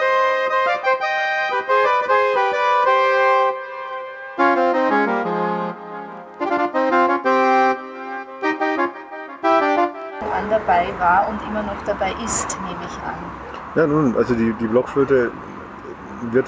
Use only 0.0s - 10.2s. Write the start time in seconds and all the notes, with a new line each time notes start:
Already playing: D#5
0.01 C5
0.50 C5 D#5
0.66 D5 F5
0.84 C5 G5
1.01 D#5 G5
1.51 G4 B4
1.68 G#4 C5
1.84 B4 D5
2.02 B4 D5
2.09 G#4 C5
2.35 G4 B4
2.52 B4 D5
2.86 G4 C5
4.38 C#4 F4
4.55 C4 F4
4.73 C4 D#4
4.90 G#3 C#4
5.06 G3 A#3
5.24 F3 G#3
6.40 D4 F4
6.45 G4
6.50 D4 F4
6.58 D4 F4
6.74 C4 D#4
6.91 C4 F4
7.08 C#4 F4
7.25 C4 G4
8.43 D#4 G4
8.61 D#4 G4
8.78 C#4 F4
9.44 E4 G4
9.61 D4 G4
9.77 D4 F4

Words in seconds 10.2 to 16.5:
an dabei war und immer noch dabei ist, nehme ich an. Ja, nun, also die, die Blockflöte wird